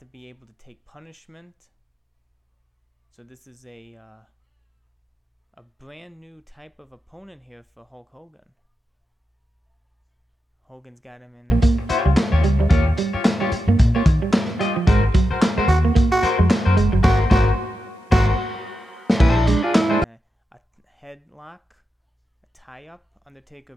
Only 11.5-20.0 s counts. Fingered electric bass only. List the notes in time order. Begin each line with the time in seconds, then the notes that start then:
11.90 muted fingered electric bass stroke
12.06 C#2
12.32 D#2
12.43 C#2
12.59 D2
12.71 D#2
13.14 muted fingered electric bass stroke
13.52 muted fingered electric bass stroke
13.68 G2
13.80 A#2
14.06 D#3
14.87 G#1
15.31 muted fingered electric bass stroke
15.58 muted fingered electric bass stroke
15.68 D#2
16.23 muted fingered electric bass stroke
16.39 F2
16.66 F#2
16.77 F#1
16.93 G1
17.04 G#1
17.31 G#1
18.12 G#1
19.20 A#1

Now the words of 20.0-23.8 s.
a, a headlock, a tie up. Undertaker